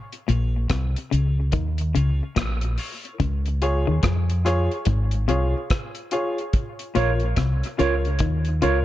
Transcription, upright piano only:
0.28 0.52 F4 medium
0.28 0.52 A#4 medium
0.28 0.52 C#5 medium
1.11 1.35 F4 medium
1.11 1.36 A#4 medium
1.11 1.36 C#5 medium
1.94 2.19 F4 medium
1.94 2.19 A#4 medium
1.94 2.19 C#5 loud
2.78 3.02 F4 medium
2.78 3.03 A#4 medium
2.78 3.03 C#5 loud
3.62 3.86 F4 medium
3.62 3.86 G#4 medium
3.62 3.86 C#5 loud
4.45 4.69 F4 medium
4.45 4.69 G#4 medium
4.45 4.70 C#5 loud
5.28 5.52 F4 medium
5.28 5.53 G#4 medium
5.28 5.53 C#5 medium
6.12 6.36 F4 medium
6.12 6.36 G#4 medium
6.12 6.36 C#5 loud
6.95 7.19 F4 medium
6.95 7.19 A#4 medium
6.95 7.20 C#5 loud
7.78 8.02 F4 medium
7.78 8.03 A#4 medium
7.78 8.03 C#5 loud
8.62 8.85 F4 medium
8.62 8.85 A#4 medium
8.62 8.85 C#5 loud

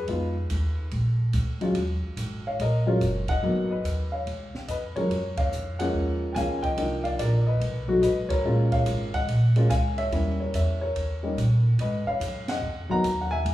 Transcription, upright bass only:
0.08 0.49 F2 medium
0.50 0.91 D#2 medium
0.92 1.32 A#1 medium
1.33 1.74 D2 medium
1.75 2.01 D#2 medium
2.03 muted upright bass stroke soft
2.17 2.58 G#1 medium
2.59 3.00 A#1 medium
3.01 3.42 F#1 medium
3.43 3.83 G#1 medium
3.84 4.25 D#2 medium
4.26 4.52 C#2 medium
4.54 muted upright bass stroke soft
4.68 4.94 F2 medium
4.95 muted upright bass stroke soft
5.09 5.50 F#2 medium
5.51 5.92 F2 medium
5.93 6.34 D#2 medium
6.36 6.76 C#2 medium
6.77 7.18 C2 medium
7.19 7.60 A#1 medium
7.60 8.01 B1 medium
8.02 8.43 G#1 medium
8.44 8.85 A#1 medium
8.86 9.27 G#1 medium
9.27 9.68 A#1 medium
9.70 10.10 C#2 medium
10.11 10.52 D#2 medium
10.54 10.94 E2 medium
10.95 11.36 D#2 medium
11.37 11.78 A#2 medium
11.78 12.04 G#2 medium
12.06 muted upright bass stroke soft
12.20 12.61 F#2 medium
12.62 12.88 F2 medium
12.90 muted upright bass stroke soft
13.04 13.44 D#2 medium
13.45 13.53 C#2 medium

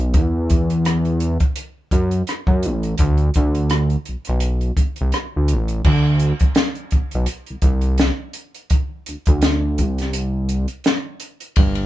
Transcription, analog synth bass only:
0.00 0.17 B1 medium
0.15 1.38 E2 loud
1.92 2.23 F#2 medium
2.48 2.67 F#2 medium
2.66 2.95 A1 loud
3.00 3.30 D2 loud
3.37 3.96 D2 medium
4.09 4.16 B1 soft
4.29 4.71 B1 medium
4.78 4.86 C2 soft
5.01 5.13 C2 medium
5.36 5.54 D2 medium
5.53 5.82 A1 loud
5.86 6.33 D2 loud
6.42 6.48 B1 soft
6.94 7.01 B1 soft
7.15 7.27 B1 medium
7.50 7.56 C2 soft
7.64 8.11 C2 loud
9.09 9.16 D2 soft
9.28 9.82 D2 medium
9.80 10.67 C2 medium
11.58 11.86 G1 loud

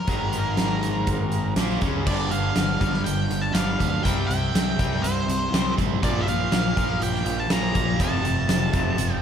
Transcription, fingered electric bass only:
0.07 1.53 G#1 medium
1.56 1.80 A#1 loud
1.82 2.05 C#2 medium
2.07 2.27 G1 medium
2.31 2.51 G1 medium
2.56 2.77 G1 medium
2.81 3.01 G1 medium
3.07 3.27 G1 medium
3.30 3.51 G1 medium
3.54 3.75 G1 medium
3.80 4.00 D2 medium
4.05 4.25 C2 medium
4.29 4.50 C2 medium
4.54 4.75 C2 medium
4.79 4.99 C2 medium
5.03 5.24 C2 loud
5.28 5.48 C2 medium
5.53 5.73 C2 medium
5.78 5.98 A1 medium
6.03 6.23 A#1 medium
6.28 6.48 A#1 medium
6.53 6.73 A#1 medium
6.77 6.97 A#1 medium
7.02 7.22 A#1 medium
7.26 7.46 A#1 loud
7.51 7.71 A#1 loud
7.75 7.95 A#1 medium
8.00 8.20 F1 medium
8.24 8.44 F1 medium
8.49 8.69 F1 medium
8.73 8.94 F1 medium
8.99 9.19 F1 medium

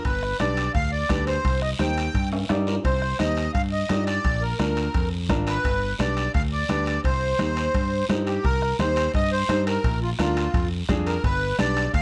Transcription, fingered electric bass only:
0.05 0.33 G1 loud
0.40 0.68 B1 medium
0.74 1.03 D2 medium
1.10 1.38 D2 medium
1.45 1.73 C2 medium
1.79 2.07 D#2 medium
2.14 2.42 G2 medium
2.50 2.78 G2 medium
2.84 3.12 C2 medium
3.19 3.47 D#2 medium
3.54 3.82 G2 medium
3.90 4.18 G2 medium
4.24 4.52 A#1 loud
4.59 4.87 D2 medium
4.94 5.31 F2 medium
5.29 5.57 G#1 medium
5.64 5.92 G1 loud
5.99 6.27 B1 medium
6.35 6.62 D2 medium
6.70 6.98 D2 medium
7.04 7.32 C2 loud
7.39 7.67 D#2 medium
7.74 8.02 G2 medium
8.09 8.37 G2 medium
8.44 8.72 C2 medium
8.79 9.07 D#2 medium
9.14 9.42 G2 medium
9.49 9.77 G2 medium
9.84 10.12 A#1 loud
10.19 10.47 D2 medium
10.54 10.82 F2 medium
10.89 11.17 F2 medium
11.24 11.52 G1 loud
11.59 11.87 B1 medium
11.93 12.02 D2 medium

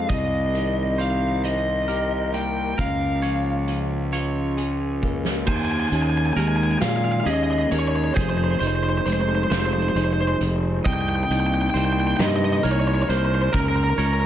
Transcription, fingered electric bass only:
0.10 2.74 C2 medium
2.78 5.47 C#2 medium
5.47 5.86 D#2 medium
5.92 6.31 D#2 medium
6.36 6.75 D#2 medium
6.81 7.20 A#2 medium
7.26 7.65 D#2 medium
7.71 8.10 D#2 medium
8.16 8.55 F1 medium
8.61 9.00 F1 medium
9.06 9.45 F1 medium
9.51 9.89 F1 medium
9.95 10.34 F1 medium
10.40 10.79 F1 medium
10.85 11.24 C2 medium
11.30 11.68 C2 medium
11.74 12.13 C2 medium
12.19 12.58 G2 medium
12.64 13.03 C2 medium
13.09 13.48 C2 medium
13.54 13.92 C#2 medium
13.98 14.25 C#2 medium

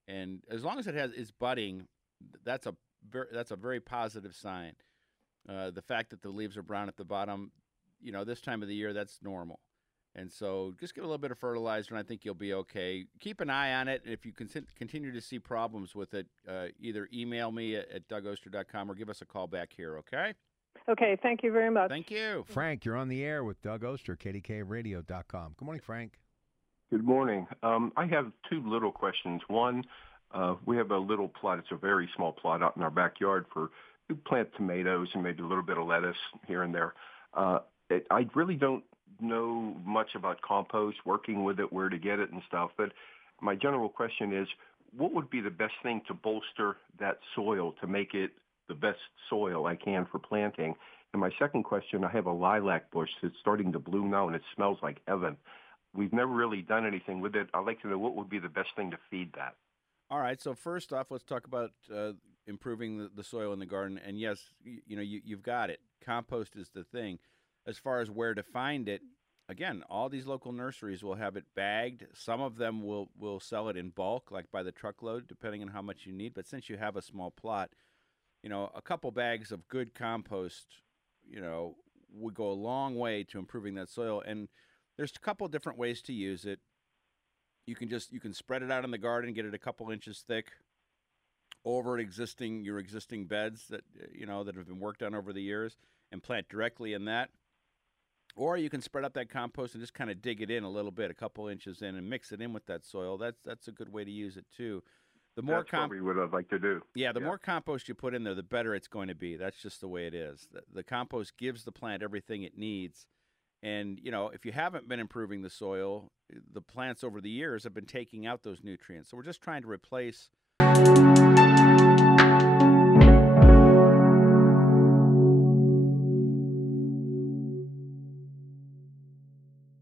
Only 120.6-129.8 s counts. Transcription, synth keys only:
120.60 122.18 F#4 loud
120.60 121.36 A5 loud
120.96 122.59 C#4 medium
121.37 123.01 A5 loud
122.19 123.01 F#4 medium
122.60 123.00 C#4 medium
122.95 123.09 A3 medium
123.01 123.13 C#4 medium
123.07 123.16 F#4 medium
123.36 127.48 A3 medium
123.42 127.54 C#4 medium
123.48 127.60 F#4 medium

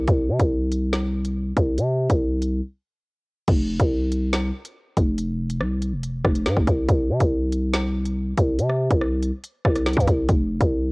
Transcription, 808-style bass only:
0.08 0.30 C2 loud
0.29 0.39 C3 loud
0.40 1.53 C2 loud
1.57 1.79 C2 loud
1.78 2.08 C3 loud
2.10 2.61 C2 loud
3.48 3.79 F1 loud
3.80 4.51 C2 loud
4.97 5.62 F1 loud
5.61 5.94 C2 loud
5.93 6.23 F1 loud
6.25 6.47 F1 loud
6.46 6.56 G#2 loud
6.57 6.67 F1 loud
6.67 6.88 C2 loud
6.88 7.11 C2 loud
7.10 7.20 C3 loud
7.20 8.33 C2 loud
8.37 8.60 C2 loud
8.59 8.89 C3 loud
8.91 9.31 C2 loud
9.65 9.96 C2 loud
9.97 10.07 G2 loud
10.08 10.28 C2 loud
10.29 10.60 F1 loud
10.61 10.92 C2 loud

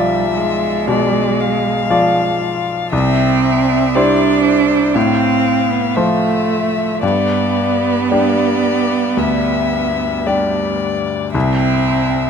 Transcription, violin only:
0.00 0.88 E5 soft
0.89 1.42 D5 soft
1.40 2.92 F5 soft
2.92 3.43 E5 soft
3.44 3.96 E5 soft
3.95 4.43 D5 soft
4.44 4.96 C5 soft
4.94 5.97 F5 soft
5.95 7.02 E5 soft
7.03 7.99 D5 soft
8.12 9.20 D5 soft
9.19 10.28 E5 soft
10.26 11.34 D5 soft
11.35 12.29 E5 soft

